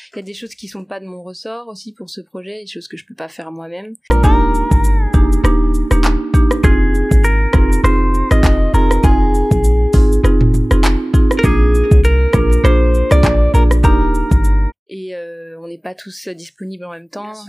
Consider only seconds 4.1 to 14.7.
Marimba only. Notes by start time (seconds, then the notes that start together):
4.24 A#3 D4 D#4 G4
5.14 A#3 D4 D#4 G4
5.44 A#3 D4 D#4 G4
5.91 A#3 D4 D#4 G4
6.34 A#3 D4 D#4 G4
6.63 C4 D#4 F4 G#4
7.54 C4 D#4 F4 G#4
7.84 C4 D#4 F4 G#4
8.31 C4 D#4 F4 G#4
8.74 C4 D#4 F4 G#4
9.04 C4 D#4 F4 G#4
9.94 C4 D#4 F4 G#4
10.24 C4 D#4 F4 G#4
10.71 C4 D#4 F4 G#4
11.14 C4 D#4 F4 G#4
11.44 A#3 D4 F4 G#4
12.34 A#3 D4 F4 G#4
12.64 A#3 D4 F4 G#4
13.11 A#3 D4 F4 G#4
13.54 A#3 D4 F4 G#4
13.83 A#3 D4 D#4 G4